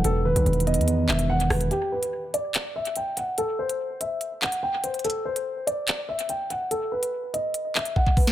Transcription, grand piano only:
\new Staff \with { instrumentName = "Grand piano" } { \time 4/4 \key b \phrygian \tempo 4 = 144 a'8 b'4 dis''4 e''8 fis''8 b'8 | g'8 b'4 d''4 e''8 g''8 fis''8 | a'8 c''4 e''4 fis''8 g''8 c''8 | a'8 c''4 d''4 e''8 g''8 fis''8 |
a'8 b'4 dis''4 e''8 fis''8 b'8 | }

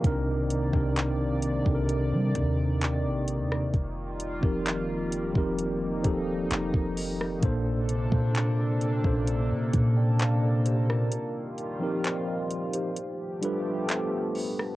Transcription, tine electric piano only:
\new Staff \with { instrumentName = "Tine electric piano" } { \time 4/4 \key c \dorian \tempo 4 = 65 << { ees''16 r2. r8. | r1 | r2 r8. <d'' g''>16 <c'' f''>16 <a' d''>16 <g' c''>16 <f' bes'>16~ | <f' bes'>16 r8. <g' c''>16 <bes' ees''>8 <g' c''>8 r8. a'4 | } \\ { <c c' d' ees' bes'>8. <c c' d' ees' bes'>4 <c c' d' ees' a' bes'>4.~ <c c' d' ees' a' bes'>16 r8 | r8. <f c' ees' g' bes'>4 <f c' ees' g' bes'>8. <f c' ees' g' a'>4~ <f c' ees' g' a'>16 r16 | <bes, bes d' a' c''>8. <bes, bes d' a' c''>4 <bes, bes des' d' a' c''>4.~ <bes, bes des' d' a' c''>16 r8 | r8. <f c' ees' g' bes'>4 r8. <g d' f' a' b'>4~ <g d' f' a' b'>16 r16 | } >> }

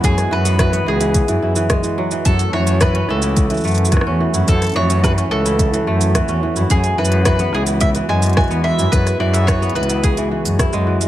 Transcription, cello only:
\new Staff \with { instrumentName = "Cello" } { \clef bass \time 4/4 \key e \mixolydian \tempo 4 = 108 fis,8 fis,4 cis,8. fis,16 fis,16 r4 r16 | fis,8 fis,4 cis,4 fis,8. e,8 fis,16 | fis,8 fis,4 cis,4 fis,8. e,8 fis,16 | fis,8 fis,4 cis,4 fis,8. e,8 fis,16 |
fis,8 fis,4 cis,4 r16 fis,8 fis,16 r8 | }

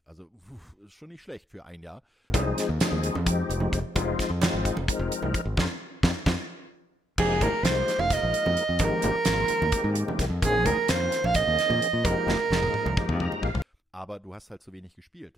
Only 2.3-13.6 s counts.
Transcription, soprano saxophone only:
\new Staff \with { instrumentName = "Soprano saxophone" } { \time 7/8 \key f \minor \tempo 4 = 130 r2. r8 | r2. r8 | r2. r8 | aes'8 bes'8 c''8. f''16 ees''4. |
bes'2. r8 | aes'8 bes'8 c''8. f''16 ees''4. | bes'2. r8 | }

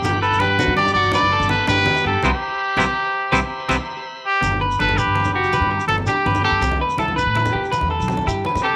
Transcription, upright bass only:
\new Staff \with { instrumentName = "Upright bass" } { \clef bass \time 12/8 \key g \major \tempo 4. = 110 g,,4 g,8 r16 g,8. g,,8 r16 fis,,8 g,,8 r16 g,,8 r8 g,16 r16 | c,16 r4 r16 c,16 r4 r16 c,16 r8. c,16 r4. r16 | g,,4 g,,8 r16 g,,8. fis,,8. g,8 r16 g,,8 r8 g,,8 r16 g,16 | c,8 r8 c,8. a,8. c8 r16 e,8 b,,8 r16 g,8 r16 c8 r16 | }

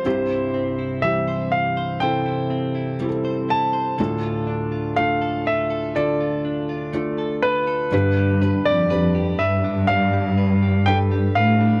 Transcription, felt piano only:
<<
  \new Staff \with { instrumentName = "Felt piano" } { \time 4/4 \key g \mixolydian \tempo 4 = 61 <c' e' g'>4 <e c' g'>4 <c' e' a'>4 <c' e' g' a'>4 | <d' f' a'>4 <d' f' a'>4 <d' f' a'>4 <d' f' a'>4 | <d' g' b'>8 <d' g' b'>8 <d' g' b'>4 <d' g' d''>4 <d' g' a'>4 | }
  \new Staff \with { instrumentName = "Felt piano" } { \clef bass \time 4/4 \key g \mixolydian <c, g,>1 | <d, a,>1 | <g, d>4. r2 r8 | }
>>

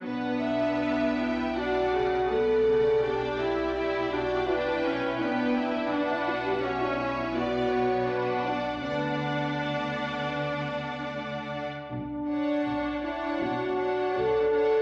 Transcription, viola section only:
\new Staff \with { instrumentName = "Viola section" } { \time 4/4 \key b \minor \tempo 4 = 81 b2 d'8 cis8 b8 cis8 | d'8 e'8 e'8 d'8 d'8 cis'8 b8 e'8 | d'4 cis'4 b4 d'4 | d'2.~ d'8 r8 |
r8 d'4 d'4 d'4 d'8 | }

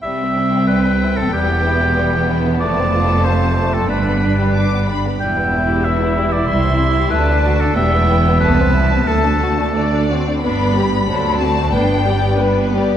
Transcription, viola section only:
\new Staff \with { instrumentName = "Viola section" } { \time 2/4 \key c \major \tempo 4 = 93 c'2 | b2~ | b4 a4 | d'4. r8 |
\key g \major e'2~ | e'4 d'4 | b2 | a4 d'8 c'8 |
<b d'>8 <g b>8 <fis d'>8 <a c'>8 | <b d'>8 <g b>8 <b d'>8 <g b>8 | }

